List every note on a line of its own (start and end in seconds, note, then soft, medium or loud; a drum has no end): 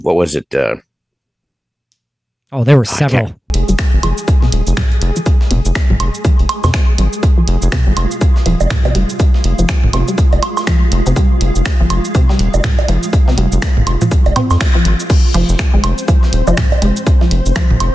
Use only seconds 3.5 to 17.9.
3.50 15.11 G#3 medium
3.50 7.26 G#4 medium
3.54 3.64 F1 loud
3.54 closed hi-hat loud
3.54 closed hi-hat medium
3.69 3.75 F1 medium
3.69 3.71 G3 medium
3.69 cabasa medium
3.79 finger snap loud
3.79 kick loud
3.79 snare loud
3.79 closed hi-hat medium
3.79 cabasa soft
3.93 4.00 G1 medium
4.03 4.13 F1 medium
4.03 4.07 F3 medium
4.03 closed hi-hat loud
4.03 closed hi-hat medium
4.03 low woodblock medium
4.18 cabasa medium
4.28 kick loud
4.28 closed hi-hat medium
4.28 cabasa soft
4.42 4.45 C3 loud
4.42 snare soft
4.52 4.62 D#1 loud
4.52 closed hi-hat medium
4.52 closed hi-hat loud
4.67 4.73 F1 loud
4.67 cabasa medium
4.77 4.81 G3 medium
4.77 finger snap loud
4.77 kick loud
4.77 snare loud
4.77 closed hi-hat medium
4.77 mid tom medium
4.77 cabasa soft
4.92 closed hi-hat soft
5.01 5.11 F1 medium
5.01 closed hi-hat medium
5.16 5.19 F3 medium
5.16 cabasa soft
5.26 kick loud
5.26 closed hi-hat medium
5.26 cabasa soft
5.41 snare soft
5.51 5.60 F1 loud
5.51 5.55 C3 loud
5.51 closed hi-hat loud
5.51 closed hi-hat medium
5.65 5.72 F1 medium
5.65 cabasa soft
5.75 finger snap medium
5.75 kick loud
5.75 snare loud
5.75 closed hi-hat medium
5.75 cabasa soft
5.90 5.96 G1 medium
5.90 5.93 G3 medium
5.90 mid tom medium
6.00 6.09 F1 medium
6.00 closed hi-hat medium
6.00 closed hi-hat loud
6.00 low woodblock medium
6.15 cabasa soft
6.25 6.28 F3 medium
6.25 kick loud
6.25 closed hi-hat medium
6.25 cabasa soft
6.39 6.46 F1 medium
6.39 closed hi-hat soft
6.49 closed hi-hat medium
6.49 low woodblock medium
6.64 6.70 F2 medium
6.64 6.66 C3 loud
6.64 snare soft
6.64 cabasa medium
6.64 low woodblock medium
6.74 finger snap medium
6.74 kick loud
6.74 snare loud
6.74 closed hi-hat medium
6.74 cabasa soft
6.98 7.08 G#1 medium
6.98 7.02 G3 medium
6.98 closed hi-hat loud
6.98 closed hi-hat medium
7.13 cabasa medium
7.23 15.13 F4 medium
7.23 kick loud
7.23 closed hi-hat medium
7.23 cabasa soft
7.38 7.40 F3 medium
7.48 7.57 F1 loud
7.48 closed hi-hat loud
7.48 closed hi-hat medium
7.62 7.69 F1 medium
7.62 cabasa medium
7.72 7.76 C3 loud
7.72 finger snap medium
7.72 kick loud
7.72 snare loud
7.72 closed hi-hat medium
7.72 cabasa soft
7.87 7.93 G1 medium
7.87 7.89 G3 medium
7.97 8.06 F1 medium
7.97 closed hi-hat medium
7.97 low woodblock medium
8.11 cabasa soft
8.21 kick loud
8.21 closed hi-hat medium
8.21 cabasa soft
8.36 snare soft
8.46 8.55 D#1 loud
8.46 8.50 F3 medium
8.46 closed hi-hat medium
8.61 8.67 F1 loud
8.61 high bongo medium
8.61 cabasa medium
8.70 finger snap medium
8.70 kick loud
8.70 snare loud
8.70 closed hi-hat medium
8.70 mid tom medium
8.70 cabasa soft
8.85 8.88 C3 loud
8.85 closed hi-hat soft
8.85 high bongo medium
8.95 9.04 F1 medium
8.95 8.99 G3 medium
8.95 closed hi-hat medium
9.10 cabasa medium
9.20 kick loud
9.20 closed hi-hat medium
9.20 cabasa soft
9.34 snare soft
9.44 9.54 F1 medium
9.44 closed hi-hat medium
9.59 9.65 F1 medium
9.59 9.61 F3 medium
9.59 cabasa medium
9.69 finger snap medium
9.69 kick loud
9.69 snare loud
9.69 closed hi-hat medium
9.69 cabasa soft
9.83 9.90 G1 medium
9.83 mid tom medium
9.93 10.03 F1 medium
9.93 9.97 C3 loud
9.93 closed hi-hat medium
9.93 low woodblock medium
10.08 10.11 G3 medium
10.08 cabasa soft
10.18 kick loud
10.18 closed hi-hat medium
10.18 cabasa soft
10.33 10.39 F1 medium
10.33 closed hi-hat soft
10.33 high bongo medium
10.43 closed hi-hat medium
10.43 low woodblock medium
10.57 snare soft
10.57 cabasa medium
10.57 low woodblock medium
10.67 10.71 F3 medium
10.67 finger snap medium
10.67 kick loud
10.67 snare loud
10.67 closed hi-hat medium
10.67 cabasa soft
10.92 11.01 F1 medium
10.92 closed hi-hat medium
11.06 11.13 F1 medium
11.06 11.09 C3 loud
11.06 cabasa medium
11.16 11.20 G3 medium
11.16 kick loud
11.16 closed hi-hat medium
11.16 cabasa soft
11.41 11.50 F1 medium
11.41 closed hi-hat medium
11.56 11.62 F1 medium
11.56 cabasa medium
11.66 finger snap medium
11.66 kick loud
11.66 snare loud
11.66 closed hi-hat medium
11.66 cabasa soft
11.80 11.87 G1 medium
11.80 11.83 F3 medium
11.90 12.00 F1 medium
11.90 closed hi-hat medium
11.90 low woodblock medium
12.05 cabasa medium
12.15 12.19 C3 loud
12.15 kick loud
12.15 closed hi-hat medium
12.15 cabasa soft
12.29 12.32 G3 medium
12.29 snare soft
12.39 12.49 D#1 medium
12.39 closed hi-hat medium
12.54 12.60 F1 loud
12.54 high bongo medium
12.54 cabasa medium
12.64 finger snap medium
12.64 kick medium
12.64 snare loud
12.64 closed hi-hat medium
12.64 mid tom medium
12.64 cabasa soft
12.79 closed hi-hat soft
12.79 high bongo medium
12.88 12.98 F1 medium
12.88 12.92 F3 medium
12.88 closed hi-hat medium
13.03 cabasa medium
13.13 kick loud
13.13 closed hi-hat medium
13.13 cabasa soft
13.28 13.30 C3 loud
13.28 snare soft
13.38 13.47 F1 loud
13.38 13.41 G3 medium
13.38 closed hi-hat medium
13.52 13.59 F1 medium
13.52 cabasa medium
13.62 finger snap medium
13.62 kick loud
13.62 snare loud
13.62 closed hi-hat medium
13.62 cabasa soft
13.77 13.83 G1 medium
13.77 mid tom medium
13.87 13.96 F1 medium
13.87 closed hi-hat medium
13.87 low woodblock medium
14.01 14.04 F3 medium
14.01 mid tom medium
14.01 cabasa medium
14.11 kick loud
14.11 closed hi-hat medium
14.11 cabasa soft
14.26 14.32 F1 medium
14.26 closed hi-hat soft
14.26 high bongo medium
14.36 14.42 C4 loud
14.36 closed hi-hat medium
14.36 mid tom medium
14.36 low woodblock medium
14.51 14.57 F2 medium
14.51 snare soft
14.51 cabasa medium
14.51 low woodblock medium
14.61 finger snap medium
14.61 kick loud
14.61 snare loud
14.61 closed hi-hat medium
14.61 cabasa soft
14.75 14.77 F3 medium
14.85 14.95 G#1 loud
14.85 closed hi-hat medium
15.00 cabasa medium
15.10 17.94 C4 medium
15.10 17.94 C5 medium
15.10 kick loud
15.10 closed hi-hat medium
15.10 crash loud
15.10 cabasa soft
15.34 15.44 F1 loud
15.34 15.37 F3 loud
15.34 closed hi-hat loud
15.34 closed hi-hat medium
15.49 15.55 F1 medium
15.49 cabasa medium
15.59 finger snap loud
15.59 kick loud
15.59 snare loud
15.59 closed hi-hat medium
15.59 cabasa soft
15.74 15.80 G1 medium
15.74 15.76 G#3 medium
15.84 15.93 F1 medium
15.84 closed hi-hat medium
15.84 closed hi-hat loud
15.84 low woodblock medium
15.98 cabasa medium
16.08 16.12 F3 medium
16.08 kick loud
16.08 closed hi-hat medium
16.08 cabasa soft
16.23 snare soft
16.33 16.42 D#1 loud
16.33 closed hi-hat loud
16.33 closed hi-hat medium
16.47 16.54 F1 loud
16.47 16.49 F3 loud
16.47 high bongo medium
16.47 cabasa medium
16.57 finger snap loud
16.57 kick loud
16.57 snare loud
16.57 closed hi-hat medium
16.57 mid tom medium
16.57 cabasa soft
16.72 closed hi-hat soft
16.72 high bongo medium
16.82 16.91 F1 medium
16.82 16.86 G#3 medium
16.82 closed hi-hat medium
16.97 cabasa medium
17.07 kick loud
17.07 closed hi-hat medium
17.07 cabasa soft
17.21 17.24 F3 medium
17.21 snare soft
17.31 17.41 F1 loud
17.31 closed hi-hat medium
17.31 closed hi-hat loud
17.46 17.52 F1 medium
17.46 cabasa medium
17.56 17.58 F3 loud
17.56 finger snap loud
17.56 kick loud
17.56 snare loud
17.56 closed hi-hat medium
17.56 cabasa soft
17.70 17.77 G1 medium
17.70 mid tom medium
17.80 17.90 F1 medium
17.80 closed hi-hat loud
17.80 closed hi-hat medium
17.80 low woodblock medium